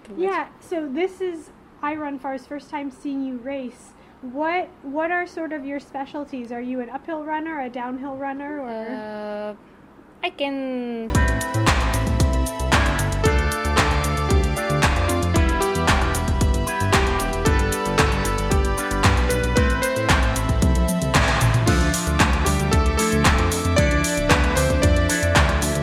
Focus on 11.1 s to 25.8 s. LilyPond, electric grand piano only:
\new Staff \with { instrumentName = "Electric grand piano" } { \time 4/4 \key d \dorian \tempo 4 = 114 r1 | a'4 a'4 g'4 r8 f'8 | e'8 g'4 r4. g'4 | a'4 a'4 g'4 r8 b'8 |
b'8 c''4 r2 r8 | <f f'>4. <g g'>8 <a a'>8 <a a'>4. | <d' d''>4 <b b'>8 <c' c''>8 <d' d''>4. r8 | }